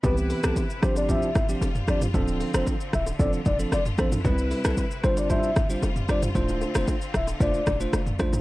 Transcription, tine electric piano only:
\new Staff \with { instrumentName = "Tine electric piano" } { \time 4/4 \key c \major \tempo 4 = 114 <e b c' g'>8. <e b c' g'>16 r8 <f c' d' g'>8 <f c' d' g'>8 r16 <f c' d' g'>16 r8 <f c' d' g'>8 | <f c' d' a'>8. <f c' d' a'>16 r4 <f c' d' a'>8 r16 <f c' d' a'>16 r8 <f c' d' a'>8 | <g c' e' b'>8. <g c' e' b'>16 r8 <g d' f' c''>8 <g d' f' c''>8 r16 <g d' f' c''>16 r8 <g d' f' c''>8 | <a d' f' c''>8. <a d' f' c''>16 r4 <a d' f' c''>8 r16 <a d' f' c''>16 r8 <a d' f' c''>8 | }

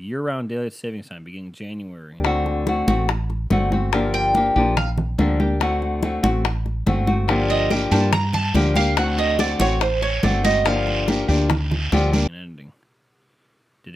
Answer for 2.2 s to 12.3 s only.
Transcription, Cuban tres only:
\new Staff \with { instrumentName = "Cuban tres" } { \time 4/4 \key g \minor \tempo 4 = 143 r1 | r8 g''4. f''8 r4. | r1 | r8 ees''8 g''8 a''8 bes''8 a''8 g''8 f''8 |
fis''8 ees''8 d''8 cis''8 c''8 cis''8 d''8 ees''8 | f''2. r4 | }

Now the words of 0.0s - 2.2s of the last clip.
year round daylight savings time beginning January